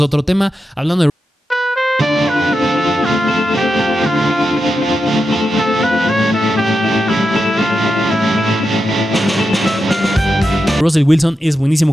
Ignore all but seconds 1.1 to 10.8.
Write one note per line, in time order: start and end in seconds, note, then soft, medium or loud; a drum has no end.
1.51 1.74 B4 medium
1.76 1.99 C5 medium
2.00 2.25 D3 medium
2.00 2.26 A3 medium
2.00 2.26 C4 medium
2.00 2.26 F4 medium
2.00 2.24 A4 medium
2.00 2.30 D5 loud
2.25 2.52 C4 soft
2.25 2.52 F4 soft
2.25 2.51 A4 soft
2.25 2.54 B4 medium
2.51 2.77 A3 soft
2.51 2.77 C4 medium
2.51 2.76 F4 medium
2.51 3.06 A4 medium
2.51 2.74 A4 medium
2.75 3.01 C4 soft
2.75 3.02 F4 soft
2.75 3.01 A4 soft
3.02 3.28 D3 medium
3.02 3.28 A3 medium
3.02 3.28 C4 medium
3.02 3.28 F4 medium
3.02 3.54 F4 medium
3.02 3.26 A4 medium
3.27 3.54 C4 soft
3.27 3.54 F4 soft
3.27 3.53 A4 soft
3.54 3.79 A3 medium
3.54 3.79 C4 medium
3.54 3.79 F4 medium
3.54 4.07 G4 medium
3.54 3.78 A4 medium
3.79 4.03 C4 soft
3.79 4.03 F4 soft
3.79 4.04 A4 soft
4.03 4.29 D3 medium
4.03 4.29 A3 medium
4.03 4.29 C4 medium
4.03 4.30 F4 medium
4.03 4.56 F4 medium
4.03 4.29 A4 medium
4.30 4.55 C4 soft
4.30 4.56 F4 soft
4.30 4.55 A4 soft
4.55 4.81 A3 medium
4.55 4.81 C4 medium
4.55 4.81 F4 medium
4.55 4.80 A4 medium
4.81 5.06 C4 soft
4.81 5.05 F4 soft
4.81 5.06 A4 medium
5.06 5.31 D3 medium
5.06 5.32 A3 medium
5.06 5.32 C4 medium
5.06 5.32 F4 loud
5.06 5.31 A4 medium
5.32 5.56 C4 soft
5.32 5.57 F4 medium
5.32 5.57 A4 medium
5.57 5.82 A3 medium
5.57 5.83 C4 medium
5.57 5.82 F4 medium
5.57 5.85 A4 medium
5.57 5.80 A4 medium
5.82 6.08 C4 soft
5.82 6.08 F4 soft
5.82 6.08 A4 soft
5.82 6.11 B4 medium
6.07 6.33 A2 medium
6.07 6.34 E3 medium
6.07 6.34 G3 medium
6.07 6.33 C#4 medium
6.07 6.33 E4 medium
6.07 6.32 A4 medium
6.07 6.33 C#5 loud
6.33 6.57 G3 soft
6.33 6.58 C#4 soft
6.33 6.58 E4 soft
6.33 6.59 A4 soft
6.33 6.57 A4 medium
6.57 6.84 G3 medium
6.57 6.85 C#4 medium
6.57 6.84 E4 medium
6.57 7.10 G4 medium
6.57 6.83 A4 medium
6.84 7.09 G3 soft
6.84 7.09 C#4 soft
6.84 7.09 E4 soft
6.84 7.10 A4 soft
7.08 7.35 A2 medium
7.08 7.35 E3 medium
7.08 7.36 G3 medium
7.08 7.36 C#4 medium
7.08 7.60 E4 medium
7.08 7.35 E4 medium
7.08 7.34 A4 medium
7.35 7.59 G3 soft
7.35 7.61 C#4 soft
7.35 7.61 E4 soft
7.35 7.61 A4 soft
7.58 7.86 G3 medium
7.58 7.86 C#4 medium
7.58 8.12 F4 medium
7.62 7.86 E4 medium
7.62 7.85 A4 medium
7.86 8.10 G3 soft
7.86 8.11 C#4 soft
7.86 8.11 E4 soft
7.86 8.11 A4 soft
8.10 8.37 A2 medium
8.10 8.37 E3 medium
8.10 8.37 G3 medium
8.10 8.38 C#4 medium
8.10 8.62 E4 medium
8.10 8.37 E4 medium
8.10 8.36 A4 medium
8.37 8.61 G3 soft
8.37 8.62 C#4 soft
8.37 8.63 E4 soft
8.37 8.63 A4 soft
8.63 8.88 G3 medium
8.63 8.88 C#4 medium
8.63 8.87 E4 medium
8.63 8.86 A4 medium
8.87 9.12 G3 soft
8.87 9.13 C#4 soft
8.87 9.13 E4 medium
8.87 9.13 A4 medium
9.12 9.39 A2 medium
9.12 9.39 E3 medium
9.12 9.39 G3 medium
9.12 9.39 C#4 medium
9.12 9.38 E4 medium
9.12 9.37 A4 medium
9.12 snare soft
9.27 snare soft
9.38 9.62 G3 soft
9.38 9.63 C#4 soft
9.38 9.63 E4 medium
9.38 9.64 A4 medium
9.53 snare medium
9.63 9.89 G3 medium
9.63 9.90 C#4 medium
9.63 9.89 E4 medium
9.63 9.88 A4 medium
9.63 9.77 E5 medium
9.63 snare medium
9.88 10.16 G3 medium
9.88 10.13 D4 soft
9.88 10.13 F4 soft
9.88 10.14 B4 medium
9.88 10.18 F5 medium
9.88 snare medium
10.04 snare medium
10.12 10.60 G1 medium
10.12 10.40 G3 medium
10.12 10.41 D4 medium
10.12 10.40 F4 medium
10.12 10.38 B4 medium
10.12 kick medium
10.12 closed hi-hat medium
10.16 10.81 G3 medium
10.16 10.42 G5 loud
10.39 10.65 D4 soft
10.39 10.66 F4 soft
10.39 10.66 B4 soft
10.39 10.66 E5 medium
10.39 kick medium
10.39 closed hi-hat medium
10.65 10.81 D2 medium
10.65 10.81 G3 medium
10.65 10.81 D4 medium
10.65 10.81 F4 medium
10.65 10.81 B4 medium
10.65 10.81 D5 medium
10.65 snare loud
10.65 closed hi-hat medium